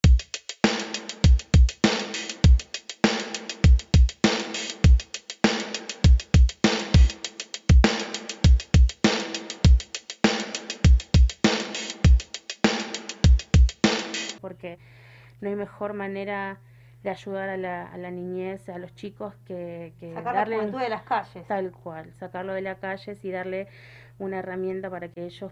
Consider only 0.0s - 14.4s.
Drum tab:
HH |xxxxxxxxxxxxxxox|xxxxxxxxxxxxxxox|xxxxxxxxxxxxxxox|xxxxxxxxxxxxxxxx|
SD |----o-------o---|----o-------o---|----o-------o---|----o-------o---|
BD |o-------o-o-----|o-------o-o-----|o-------o-o---o-|---o----o-o-----|

HH |xxxxxxxxxxxxxxox|xxxxxxxxxxxxxxox|
SD |----o-------o---|----o-------o---|
BD |o-------o-o-----|o-------o-o-----|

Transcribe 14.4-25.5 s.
porque no hay mejor manera de ayudar a la, a la niñez, a los chicos, que, que darle de las calles. Tal cual, sacarlo de las calles y darle una herramienta para que ellos